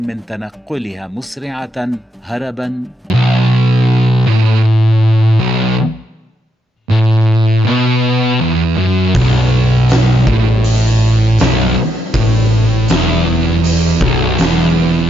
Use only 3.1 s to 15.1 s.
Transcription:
<<
  \new Staff \with { instrumentName = "Distorted electric guitar" } { \clef bass \time 4/4 \key c \lydian \tempo 4 = 80 b,,4. a,4. b,,8 r8 | r4 a,4 b,4 e,8 fis,8 | b,,4. a,4. b,,8 r8 | a,4 e,4. b,,8 e,4 | }
  \new Staff \with { instrumentName = "Distorted electric guitar" } { \clef bass \time 4/4 \key c \lydian b,,4. a,4. b,,8 r8 | r4 a,4 b,4 e,8 fis,8 | b,,4. a,4. b,,8 r8 | a,4 e,4. b,,8 e,4 | }
  \new Staff \with { instrumentName = "Fingered electric bass" } { \clef bass \time 4/4 \key c \lydian r1 | r1 | b,,,4. a,,4. b,,,8 r8 | a,,4 e,,4. b,,,8 e,,4 | }
  \new DrumStaff \with { instrumentName = "Drums" } \drummode { \time 4/4 r4 r4 r4 r4 | r4 r4 r4 r4 | <hho bd>4 <hho sn>8 bd8 hho4 <hho sn>4 | <hho bd>4 <hho sn>4 hho8 bd8 <hho sn>4 | }
>>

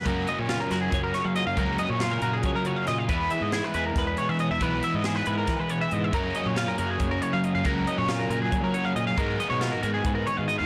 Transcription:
<<
  \new Staff \with { instrumentName = "Clean electric guitar" } { \time 7/8 \key fis \major \tempo 4 = 138 ais'8 dis''16 cis''16 eis'16 ais'16 ais'16 gis'8 ais'16 cis''16 eis''16 dis''16 eis''16 | ais'8 dis''16 cis''16 eis'16 ais'16 ais'16 gis'8 ais'16 cis''16 eis''16 dis''16 eis''16 | b'8 e''16 dis''16 gis'16 b'16 b'16 ais'8 b'16 cis''16 e''16 dis''16 e''16 | b'8 e''16 dis''16 gis'16 b'16 b'16 ais'8 b'16 cis''16 e''16 dis''16 e''16 |
ais'8 dis''16 cis''16 eis'16 ais'16 ais'16 gis'8 ais'16 cis''16 eis''16 dis''16 eis''16 | ais'8 dis''16 cis''16 eis'16 ais'16 ais'16 gis'8 ais'16 cis''16 eis''16 dis''16 eis''16 | ais'8 dis''16 cis''16 eis'16 ais'16 ais'16 gis'8 ais'16 cis''16 eis''16 dis''16 eis''16 | }
  \new Staff \with { instrumentName = "Clean electric guitar" } { \time 7/8 \key fis \major << { ais4 eis'4 cis''4 eis'8 | r4 eis'4 cis''4 eis'8 | r4 e'4 b'4 cis'16 e'16 | r4 e'4 b'4 e'8 |
r4 eis'4 cis''4 eis'8 | r4 eis'4 cis''4 eis'8 | r4 fis'4 b'4 fis'8 | } \\ { <fis, fis>4. fis4 cis4 | fis,4. fis4 cis4 | e4. gis4 b,4 | e4. gis4 b,4 |
fis,4. fis4 cis4 | r4. fis4 cis4 | gis,4. gis4 dis4 | } >> }
  \new Staff \with { instrumentName = "Overdriven electric guitar" } { \clef bass \time 7/8 \key fis \major <fis, cis fis ais cis'>2.~ <fis, cis fis ais cis'>8 | <fis, cis fis ais cis'>2.~ <fis, cis fis ais cis'>8 | <e gis b e'>2.~ <e gis b e'>8 | <e gis b e'>2.~ <e gis b e'>8 |
<fis, cis fis ais cis'>2.~ <fis, cis fis ais cis'>8 | <fis, cis fis ais cis'>2.~ <fis, cis fis ais cis'>8 | <gis, dis gis b dis'>2.~ <gis, dis gis b dis'>8 | }
  \new Staff \with { instrumentName = "Fingered electric bass" } { \clef bass \time 7/8 \key fis \major fis,8 r16 ais,8 r16 fis,8 fis,8 r16 fis8 fis,16 | cis,8 r16 ais,8. ais,8 fis16 fis8. ais,8 | e,8 r16 gis,8 r16 e,8 e,8 r16 e8 e,16 | b,,8 r16 gis,8. gis,8 e16 e8. gis,8 |
fis,8 r16 ais,8 r16 fis,8 fis,8 r16 fis8 fis,16 | cis,8 r16 ais,8. ais,8 fis16 fis8. ais,8 | gis,8 r16 b,8 r16 gis,8 gis,8 r16 gis,8 dis,16 | }
  \new DrumStaff \with { instrumentName = "Drums" } \drummode { \time 7/8 <hh bd>8 hh8 <hh sn>8 <hh sn>8 <hh bd>8 <hh sn>8 hh8 | <hh bd>8 hh8 <hh sn>8 hh8 <hh bd>8 hh8 <hh sn>8 | <hh bd>8 hh8 <hh sn>8 hh8 <hh bd sn>8 hh8 hh8 | <hh bd>8 hh8 <hh sn>8 hh8 <hh bd sn>8 hh8 hh8 |
<hh bd>8 hh8 <hh sn>8 hh8 <hh bd>8 hh8 hh8 | <hh bd>8 hh8 <hh sn>8 hh8 <hh bd>8 hh8 hh8 | <hh bd>8 hh8 <hh sn>8 hh8 <hh bd>8 hh8 hh8 | }
>>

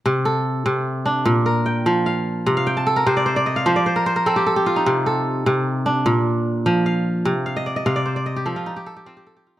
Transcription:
<<
  \new Staff \with { instrumentName = "Kora" } { \time 12/8 \key c \dorian \tempo 4. = 100 << { r1. | r16 f''16 g''16 a''16 a'16 bes'16 c''16 d''16 c''16 d''16 ees''16 f''16 c''16 d''16 c''16 bes'16 c''16 bes'16 a'16 g'16 a'16 g'16 f'16 ees'16~ | ees'16 r1 r4. r16 | r8 f''16 ees''16 d''16 ees''16 f''16 d''16 c''16 d''16 ees''16 g'16 a'16 f'16 ees'16 g'16 a'16 g'16 f'16 g'16 a'16 g'16 f'8 | } \\ { r8 a'4. r8 d'4 bes'8 g''4 f''4~ | f''8 r1 r4. | r8 a'4. r8 d'4 r4. f''4~ | f''8 r1 r4. | } >> }
  \new Staff \with { instrumentName = "Kora" } { \clef bass \time 12/8 \key c \dorian c4 r8 c4 r8 bes,4 r8 f4 r8 | c4 r8 c4 r8 f4 r8 c'4 r8 | c4 r8 c4 r8 bes,4 r8 f4 r8 | c4 r8 c4 r8 f4 r8 c'4 r8 | }
>>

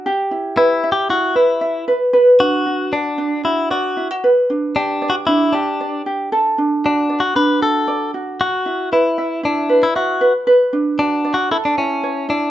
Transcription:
<<
  \new Staff \with { instrumentName = "Ukulele" } { \time 4/4 \key e \dorian \tempo 4 = 115 g'8 e'8 b'8 e''8 e'8 b'8 e''8 b'8 | b'8 d'8 fis'8 d''8 d'8 fis'8 d''8 e'16 fis'16 | b'8 d'8 g'8 d''8 d'8 g'8 d''8 g'8 | a'8 d'8 fis'8 d''8 d'8 fis'8 d''8 fis'8 |
r8 e'8 b'8 e''8 e'8 b'8 e''8 b'8 | b'8 d'8 fis'8 d''8 a'8 e'8 cis''8 e'8 | }
  \new Staff \with { instrumentName = "Clean electric guitar" } { \time 4/4 \key e \dorian r4 \tuplet 3/2 { e'4 g'8 } fis'8 e'4 r8 | r8 fis'4 d'4 e'8 fis'8. r16 | r4 \tuplet 3/2 { d'4 fis'8 } e'8 d'4 r8 | r4 \tuplet 3/2 { d'4 fis'8 } b'8 a'4 r8 |
fis'4 e'4 d'8. e'16 fis'8. r16 | r4 \tuplet 3/2 { d'4 fis'8 } e'16 d'16 cis'4 d'8 | }
>>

